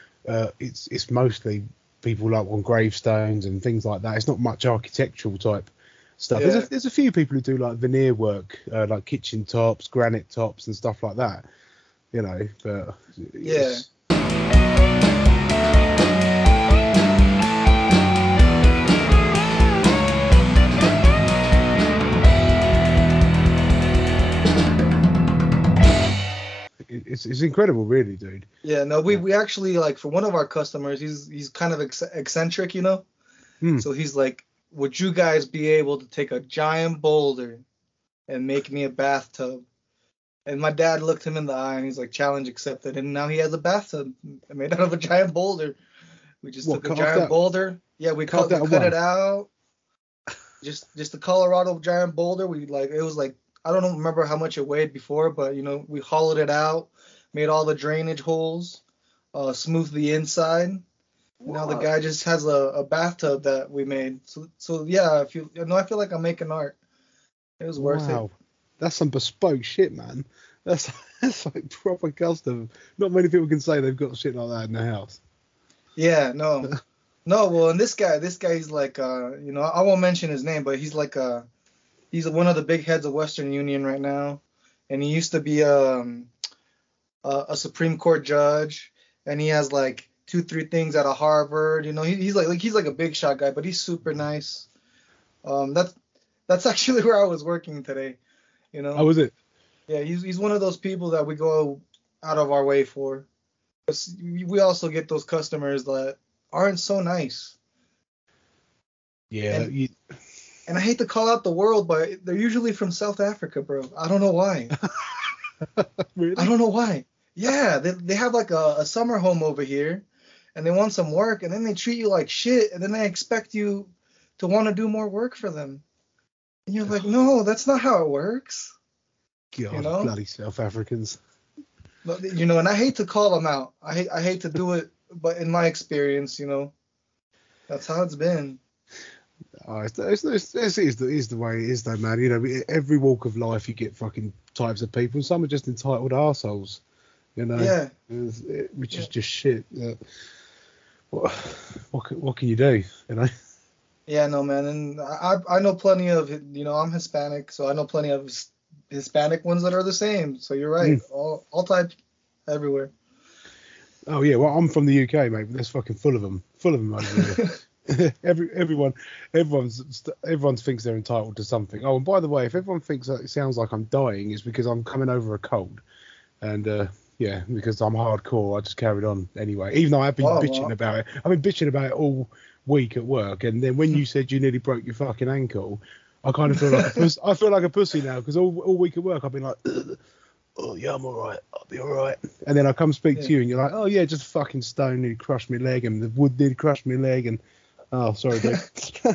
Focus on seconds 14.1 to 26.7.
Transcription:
Already playing: A1 E2 C#3
14.29 E2 B2, ride
14.51 B1 D#5, kick, ride
14.55 B2 F#3
14.77 B2 F#3 D5, kick, ride
15.01 C#2 B2 G#3, snare, ride
15.25 B2 F#3, kick, ride
15.49 D2 B2 F#3 E5, ride
15.62 snare
15.73 B2 F#3 D#5, kick, ride
15.98 F#2 B2 G#3 D#5, snare, ride
16.21 B2 F#3, ride
16.45 A2 E3 G5, kick, ride
16.68 A2 E5, kick, ride
16.73 E3
16.94 G2 A2 F#3, snare, ride
17.18 A2 E3, kick, ride
17.40 A2 E3 A5, ride
17.66 A2 E3 G5, kick, ride
17.88 F#2 A2 F#3 G5, ride
17.92 snare
18.15 A2 E3, ride
18.37 E2 B2 D5, kick, ride
18.63 E2 B2 B4, kick, ride
18.86 D2 E2 C#3 A#4, snare, ride
19.09 E2 B2 G#4, kick, ride
19.34 A1 A2 E3 A4, ride
19.50 snare
19.60 A2 E3, kick, ride
19.83 C#2 A2 F#3 C#5, snare, ride
20.07 A2 E3, ride
20.30 B1 E2 B2 B4, kick, ride
20.54 E2 B2 D5, kick, ride
20.70 snare
20.77 G#1 E2 C#3 E5, ride
20.82 snare
21.01 E2 B2 D#5, kick, ride
21.26 B1 B2 F#3, ride
21.42 snare
21.52 B2 F#3, kick, ride
21.75 D2 B2 G#3, snare
21.98 B2 F#3, mid tom
22.12 floor tom
22.23 E1 E2 B2 E3 E5, kick, crash
22.49 kick, crash
22.61 crash
22.73 kick, crash
22.85 crash
22.97 kick, crash
23.10 crash
23.21 kick, crash
23.34 crash
23.46 kick, crash
23.58 crash
23.70 kick, crash
23.82 crash
23.94 kick, crash
24.07 crash
24.19 kick, crash
24.32 crash
24.45 snare
24.56 snare
24.67 high tom
24.79 high tom
24.91 high tom
25.03 mid tom
25.15 mid tom
25.27 mid tom
25.40 mid tom
25.52 mid tom
25.64 floor tom
25.76 floor tom
25.81 E1 E2 B2 E5, kick, crash
25.85 E3, snare

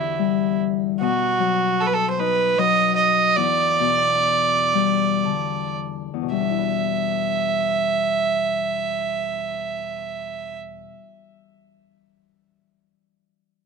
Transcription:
Already playing: E2 D3 B3 E4 G4
0.19 G3
1.01 B2 F#4
1.40 F#3
1.80 A4
1.86 B4
1.94 A4
2.10 C5
2.19 D#4 B4
2.58 F#3 D#5
2.95 D#5
3.36 E2 D5
3.80 B2
4.74 G3
5.24 D3 A5
6.14 E2
6.22 B2
6.31 G3 E5
6.40 D4
6.49 E4
6.58 B4

